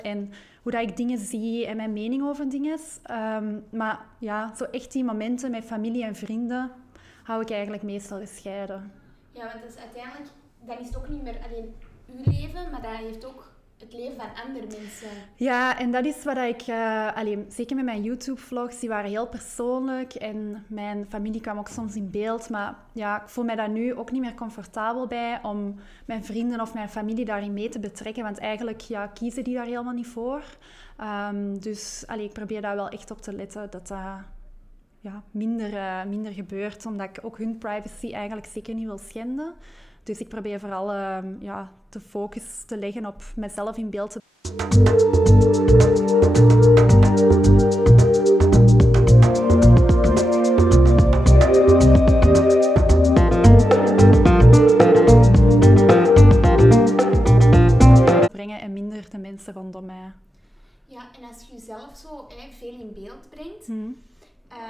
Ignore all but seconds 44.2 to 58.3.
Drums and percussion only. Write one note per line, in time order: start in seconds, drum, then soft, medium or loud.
44.45 djembe tone soft
44.45 cabasa soft
44.59 djembe slap medium
44.59 cabasa soft
44.72 cabasa medium
44.86 djembe slap medium
44.86 cabasa soft
44.99 cabasa soft
45.13 djembe bass medium
45.13 cabasa soft
45.26 cabasa medium
45.41 cabasa soft
45.54 cabasa soft
45.69 cabasa soft
45.80 djembe slap medium
45.80 djembe tone medium
45.80 cabasa medium
45.96 cabasa soft
46.08 cabasa soft
46.22 djembe tone medium
46.22 djembe bass medium
46.22 cabasa soft
46.36 djembe slap soft
46.36 cabasa medium
46.50 djembe slap soft
46.50 cabasa soft
46.62 djembe tone soft
46.62 cabasa soft
46.77 djembe slap medium
46.77 cabasa soft
46.90 cabasa medium
47.03 djembe slap medium
47.03 cabasa soft
47.18 cabasa soft
47.30 djembe bass medium
47.30 cabasa soft
47.44 cabasa medium
47.59 cabasa soft
47.72 cabasa soft
47.87 cabasa soft
47.98 djembe tone medium
47.98 cabasa medium
48.14 cabasa soft
48.26 cabasa soft
48.40 djembe tone medium
48.40 djembe bass medium
48.40 cabasa soft
48.53 djembe tone medium
48.53 cabasa medium
48.68 cabasa soft
48.80 kick loud
48.80 djembe tone soft
48.80 cabasa soft
48.95 djembe slap medium
48.95 cabasa soft
49.08 cabasa medium
49.23 djembe slap medium
49.23 cabasa soft
49.35 cabasa soft
49.50 djembe bass medium
49.50 cabasa soft
49.62 cabasa medium
49.77 kick loud
49.77 cabasa soft
49.89 kick loud
49.89 cabasa soft
50.05 cabasa soft
50.16 djembe slap medium
50.16 djembe tone medium
50.16 cabasa medium
50.32 cabasa soft
50.45 cabasa soft
50.58 djembe tone medium
50.58 djembe bass medium
50.58 cabasa soft
50.72 djembe slap soft
50.72 cabasa medium
50.85 djembe slap soft
50.85 cabasa soft
50.98 kick loud
50.98 djembe tone soft
50.98 cabasa soft
51.13 djembe slap medium
51.13 cabasa soft
51.27 cabasa medium
51.41 djembe slap medium
51.41 cabasa soft
51.54 cabasa soft
51.67 djembe bass medium
51.67 cabasa soft
51.81 cabasa medium
51.95 kick loud
51.95 cabasa soft
52.08 kick loud
52.08 cabasa soft
52.23 cabasa soft
52.35 djembe tone medium
52.35 cabasa medium
52.50 cabasa soft
52.63 cabasa soft
52.76 kick medium
52.76 djembe tone medium
52.76 djembe bass medium
52.76 cabasa soft
52.89 djembe tone medium
52.89 cabasa medium
53.05 cabasa soft
53.17 kick loud
53.17 cabasa soft
53.32 cabasa soft
53.44 cabasa medium
53.59 cabasa soft
53.71 snare medium
53.71 cabasa soft
53.87 cabasa soft
53.99 cabasa medium
54.13 kick loud
54.13 cabasa soft
54.26 kick medium
54.26 cabasa soft
54.42 cabasa soft
54.54 cabasa medium
54.69 cabasa soft
54.80 snare medium
54.80 cabasa soft
54.96 cabasa soft
55.09 cabasa medium
55.24 cabasa soft
55.35 kick loud
55.35 cabasa soft
55.51 cabasa soft
55.63 cabasa medium
55.78 cabasa soft
55.90 snare loud
55.90 cabasa soft
56.05 cabasa soft
56.18 cabasa medium
56.31 kick loud
56.31 cabasa soft
56.44 kick loud
56.44 cabasa soft
56.60 cabasa soft
56.72 cabasa medium
56.87 cabasa soft
56.99 snare medium
56.99 cabasa soft
57.13 kick medium
57.13 cabasa soft
57.27 cabasa medium
57.41 cabasa soft
57.53 kick loud
57.53 cabasa soft
57.69 cabasa soft
57.81 cabasa medium
57.96 cabasa soft
58.07 snare medium
58.07 cabasa soft
58.23 cabasa soft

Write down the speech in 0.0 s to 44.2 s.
En hoe dat ik dingen zie en mijn mening over dingen. Um, maar ja, zo echt die momenten met familie en vrienden... hou ik eigenlijk meestal gescheiden. Ja, want is uiteindelijk, dan is het ook niet meer alleen uw leven, maar dat heeft ook het leven van andere mensen. Ja, en dat is wat ik, uh, alleen, zeker met mijn YouTube-vlogs, die waren heel persoonlijk en mijn familie kwam ook soms in beeld. Maar ja, ik voel mij daar nu ook niet meer comfortabel bij om mijn vrienden of mijn familie daarin mee te betrekken, want eigenlijk ja, kiezen die daar helemaal niet voor. Um, dus allee, ik probeer daar wel echt op te letten dat dat ja, minder, uh, minder gebeurt, omdat ik ook hun privacy eigenlijk zeker niet wil schenden. Dus ik probeer vooral uh, ja, de focus te leggen op mezelf in beeld te